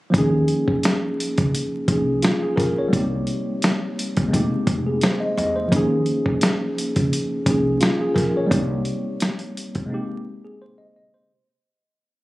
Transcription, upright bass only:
0.14 D#2
1.38 C#2
1.88 C2
2.57 A#1
2.93 C2
4.17 C2
4.33 F1
4.52 muted upright bass stroke
4.67 F1
5.37 E2
5.72 D#2
6.96 C#2
7.46 C2
8.16 A#1
8.51 C2
9.75 C2

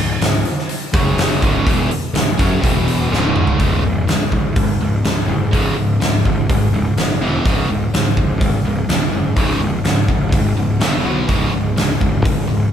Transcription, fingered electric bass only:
Already playing: C#1
0.21 C#1
0.94 F#1
1.43 C#1
1.66 E1
2.13 C#1
2.39 F#1
2.63 E1
3.11 C#1
3.60 C#1
3.83 C#1
4.07 C#1
4.32 C#1
4.56 G#1
4.81 C#1
5.05 C#1
5.29 F#1
5.53 C#1
5.77 C#1
6.01 C#1
6.25 C#1
6.50 G#1
6.72 C#1
6.96 F#1
7.21 E1
7.46 C#1
7.68 C#1
7.92 C#1
8.17 C#1
8.41 G#1
8.63 C#1
8.88 C#1
9.11 F#1
9.37 C#1
9.60 C#1
9.83 C#1
10.08 C#1
10.32 G#1
10.57 C#1
10.81 E1
11.05 B1
11.29 C#1
11.53 C#1
11.76 C#1
12.01 C#1
12.25 G#1
12.50 C#1

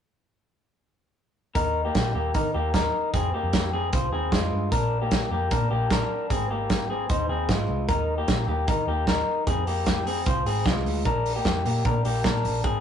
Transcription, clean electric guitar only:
1.55 D#4 A#4
1.85 A#3 G4
2.15 A#3 G4
2.34 D#4 A#4
2.54 A#3 G4
2.74 D#4 A#4
3.14 C4 G#4
3.34 A#3 G4
3.73 C4 G#4
3.93 F4 C5
4.13 C4 G#4
4.32 G#3 F4
4.72 D4 A#4
5.02 A#3 G4
5.32 A#3 G4
5.51 D4 A#4
5.71 A#3 G4
5.91 D4 A#4
6.31 C4 G#4
6.51 A#3 G4
6.90 C4 G#4
7.09 D#4 C5
7.29 C4 G#4
7.49 G#3 F4
7.89 D#4 A#4
8.18 A#3 G4
8.48 A#3 G4
8.68 D#4 A#4
8.88 A#3 G4
9.08 D#4 A#4
9.47 C4 G#4
9.67 A#3 G4
10.07 C4 G#4
10.26 F4 C5
10.46 C4 G#4
10.66 G#3 F4
11.06 D4 A#4
11.36 A#3 G4
11.66 A#3 G4
11.86 D4 A#4
12.05 A#3 G4
12.25 D4 A#4
12.64 C4 G#4

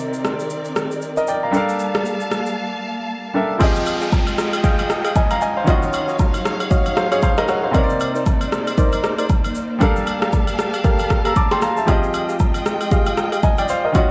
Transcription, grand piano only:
Already playing: C3 C4 D#4 A#4 D5
1.17 A#4 D#5
1.28 D5 G5
1.43 F5 A#5
1.51 G3 D4 A4
1.55 A#4 F5
3.34 G3 D4 A4 A#4 E5
3.58 F3 C4 G4
3.62 G#4 D#5
5.16 D#5 G#5
5.31 F5 A#5
5.42 D#5 G#5
5.57 C5 F5
5.64 D#3 C#4 F4
5.69 F#4 D#5
6.97 C5 F5
7.12 G#4 C#5
7.22 C5 F5
7.38 A#4 D#5
7.48 C#5 F#5
7.63 C5 F5
7.71 C3 C4 D#4
7.76 A#4 C#5
7.84 D5
9.79 G3 D4 A4
9.83 A#4 F5
11.26 A#5 E6
11.37 A5 D6
11.51 G5 C6
11.62 F5 A#5
11.77 E5 A5
11.85 F3 C4 G4
11.90 G#4 D#5
13.43 D#5 G#5
13.58 D5 G5
13.69 C5 F5
13.85 A#4 D#5
13.92 D#3 C#4 F4
13.97 F#4 D#5

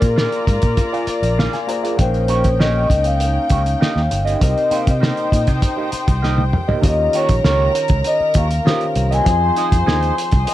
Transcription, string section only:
Already playing: F4 D5 A#5
1.99 C#4 D#4 G5
4.42 D#4 C5 G5
6.84 A#4 A#5
9.26 C5 C6
10.47 D#5 D#6

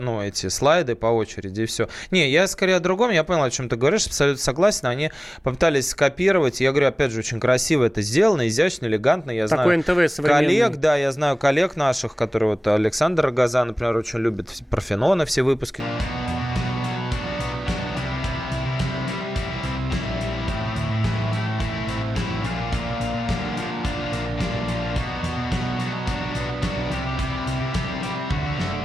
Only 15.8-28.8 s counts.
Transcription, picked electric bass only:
Already playing: A#2
16.00 B1
16.27 E2
16.42 B2
17.39 B1
17.81 B1
17.96 C2
18.52 C2
18.66 C3
19.64 C2
20.06 A#1
20.48 A1
20.75 D2
20.89 A2
21.87 A1
22.29 A1
22.43 A#1
23.00 A#1
23.14 A#2
24.12 A#1
24.53 A#1
24.96 B1
25.23 E2
25.36 B2
26.35 B1
26.76 B1
26.90 C2
27.47 C2
27.61 C3
28.31 D2
28.59 F#1

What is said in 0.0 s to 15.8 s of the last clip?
ну, эти слайды по очереди и все. Не, я скорее о другом, я понял, о чем ты говоришь, абсолютно согласен. Они попытались скопировать. Я говорю, опять же, очень красиво это сделано, изящно, элегантно. Я Такой знаю НТВ коллег, да, я знаю коллег наших, которые вот Александр Газа, например, очень любит Парфенона, все выпуски